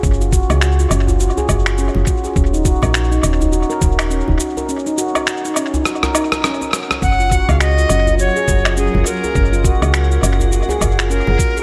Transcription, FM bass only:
X:1
M:4/4
L:1/16
Q:"Swing 16ths" 1/4=103
K:Gb
V:1 name="FM bass" clef=bass
G,,,3 D,,3 G,,,3 z G,,,3 G,,, z2 | E,,,3 B,,,3 E,,,3 z E,,,3 E,,, z2 | z16 | G,,,3 D,,3 G,,,3 z G,,,3 G,,, z2 |
G,,,3 D,,3 G,,,3 z G,,,3 G,,, z2 |]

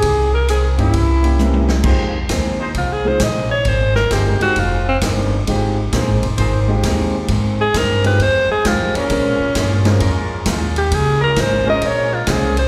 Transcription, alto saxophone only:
X:1
M:4/4
L:1/8
Q:"Swing" 1/4=132
K:Fm
V:1 name="Alto saxophone"
z8 | z4 (3F A c e d | c B G _G F C z2 | z8 |
z A B =B c A F D- | D4 z3 G | A B c e d F A c |]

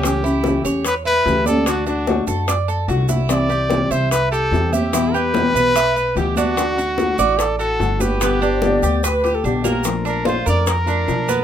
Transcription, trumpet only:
X:1
M:4/4
L:1/8
Q:1/4=147
K:Dmix
V:1 name="Trumpet"
G4 B B2 A | F D2 z4 z | d3 c B A2 G- | G B4- B G F- |
F4 A A2 G- | G6 z _B- | _B B c d B4 |]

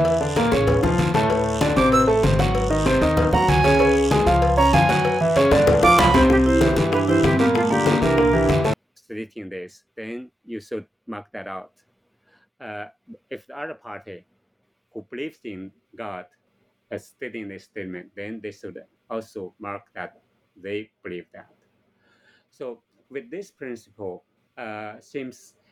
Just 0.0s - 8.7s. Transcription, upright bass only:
X:1
M:4/4
L:1/8
Q:1/4=192
K:Gdor
V:1 name="Upright bass" clef=bass
E,,3 A,,,2 C,, D,,2- | D,,3 A,,,3 _A,,,2- | _A,,,3 _E,,2 D,, _D,,2- | _D,,3 D,,3 _G,,2- |
_G,,3 =G,,2 D,, C,,2- | [K:C] C,,3 G,,3 G,,2- | G,,3 C,,3 F,,2 |]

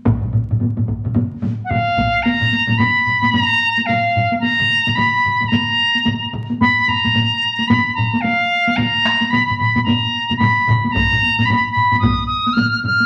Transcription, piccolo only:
X:1
M:4/4
L:1/16
Q:"Swing 16ths" 1/4=110
K:none
V:1 name="Piccolo"
z8 z3 z/2 _g/2 f4 | _b4 _c'4 b4 f4 | _b4 _c'4 b6 z2 | _c'2 _b6 c'2 b2 f4 |
_b4 _c'2 c'2 b4 c'3- c'/2 c'/2 | _b4 _c'2 c'2 _e'2 e'2 f'2 f'2 |]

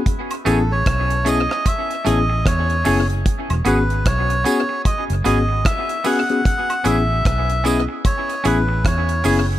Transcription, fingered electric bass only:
X:1
M:4/4
L:1/16
Q:"Swing 16ths" 1/4=75
K:Alyd
V:1 name="Fingered electric bass" clef=bass
z2 A,,,2 B,,,3 z3 A,,,2 E,,2 F,,,2 | z E,,, G,,,2 B,,,2 z3 F,,, G,,,2 z4 | z2 A,,,2 B,,,3 z3 A,,,2 E,,2 F,,,2 |]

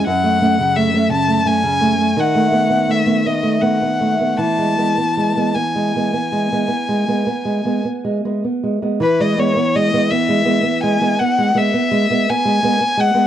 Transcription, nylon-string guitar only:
X:1
M:12/8
L:1/16
Q:3/8=55
K:E
V:1 name="Nylon-string guitar"
F,, A, [A,C] C, A, [A,C] C, A, [A,C] C, A, [A,C] D, A, [A,B,] B, A, [A,B,] B, A, [A,B,] B, A, [A,B,] | E, G, [G,B,] B, G, [G,B,] B, G, [G,B,] B, G, [G,B,] B, G, [G,B,] B, G, [G,B,] B, G, [G,B,] B, G, [G,B,] | E, G, [G,B,] B, G, [G,B,] B, G, [G,B,] B, G, [G,B,] B, G, [G,B,] B, G, [G,B,] B, G, [G,B,] B, G, [G,B,] |]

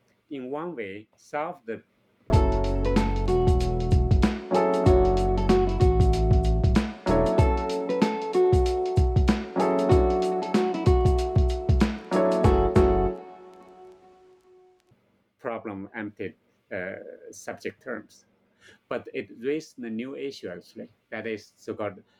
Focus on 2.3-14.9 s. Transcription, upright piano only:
X:1
M:4/4
L:1/8
Q:"Swing 16ths" 1/4=95
K:F#m
V:1 name="Upright piano"
[F,CEFA]3 z4 [F,CEGA] | [F,DEAc]3 z4 [F,DEAc] | [F,CEFA]3 z4 [F,CEGA] | [F,DEAc]3 z4 [F,DEAc] |
[F,CEGA] [F,CEGA] z6 |]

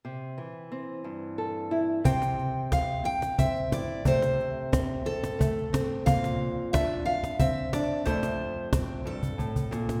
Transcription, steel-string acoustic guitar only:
X:1
M:6/8
L:1/8
Q:3/8=60
K:Cmix
V:1 name="Steel-string acoustic guitar"
z6 | g2 f g e d | c2 z A2 z | f2 e f e d |
c2 z A2 z |]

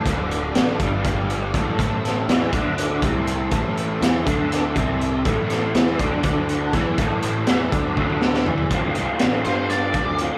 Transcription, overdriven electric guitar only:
X:1
M:7/8
L:1/8
Q:1/4=121
K:Ddor
V:1 name="Overdriven electric guitar" clef=bass
[D,,D,]2 [A,,A,] [G,,G,] [G,,G,]2 [A,,A,] | [A,,A,]2 [E,E] [D,D]2 [C,C]2 | [A,,A,]2 [E,E] [D,D]2 [C,C]2 | [A,,A,]2 [E,E] [D,D] [D,D]2 [E,E] |
[A,,A,]2 [E,E] [D,D] [D,D]2 [E,E] | [D,,A,,D,A,CF] [D,A,CF] [D,A,CF] [D,A,CF]3 [D,,A,,D,A,CF] |]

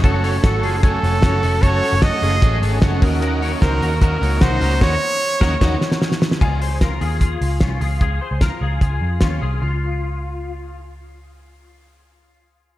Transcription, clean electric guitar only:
X:1
M:4/4
L:1/8
Q:1/4=150
K:Db
V:1 name="Clean electric guitar"
[G=A] [Ad] [GA] [F_A] [Da]2 [DG] [G=A] | [G=A] [Ad] [GA] [F_A] [DA]2 [DG] [GB] | [GB] [Bd] [Gc] [GB] [GB]2 [EG] [GB] | [EG] z2 [GB] [EG] z3 |
[FA] [Ac] [FB] [FA] [FA]2 [DF] [FA] | [FA] [Ac] [FB] [FA] [FA]2 [DF] [FA] | F6 z2 | z8 |]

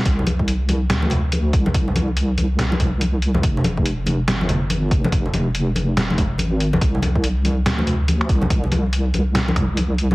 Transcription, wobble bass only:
X:1
M:4/4
L:1/8
Q:"Swing 16ths" 1/4=142
K:Fdor
V:1 name="Wobble bass" clef=bass
C,,4 D,,3 C,,- | C,,3 C,,4- C,, | F,,,4 G,,,3 F,,,- | F,,,3 F,,,3 A,,,2 |
C,,4 D,,3 C,,- | C,,3 C,,4- C,, |]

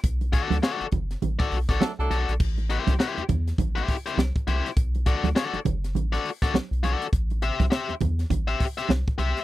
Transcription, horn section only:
X:1
M:4/4
L:1/16
Q:"Swing 16ths" 1/4=102
K:Ador
V:1 name="Horn section"
z12 [F,A,DA] [F,A,DA]2 z | z16 | z16 | z16 |]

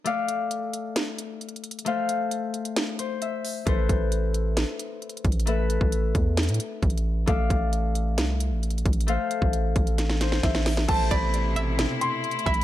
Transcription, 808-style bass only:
X:1
M:4/4
L:1/16
Q:1/4=133
K:Am
V:1 name="808-style bass" clef=bass
z16 | z16 | A,,,2 A,,,6- A,,, z4 z A,,,2- | A,,,3 A,,,3 E,,3 A,, z2 A,,,4 |
A,,,2 A,,,6 C,,3 A,,,3 A,,,2- | A,,, z2 A,,,3 A,,,6 A,,,4 | A,,,2 A,,,6- A,,, z4 z A,,,2 |]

